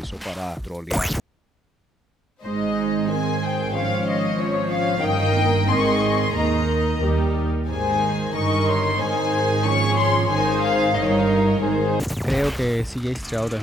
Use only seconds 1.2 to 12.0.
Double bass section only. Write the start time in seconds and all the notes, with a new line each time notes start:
2.45 G#1
3.74 G#1
5.02 G1
5.70 G#1
6.36 D#2
7.03 D#2
7.70 G#1
8.36 G1
9.01 G#1
10.31 G#1
10.97 G1
11.63 G#1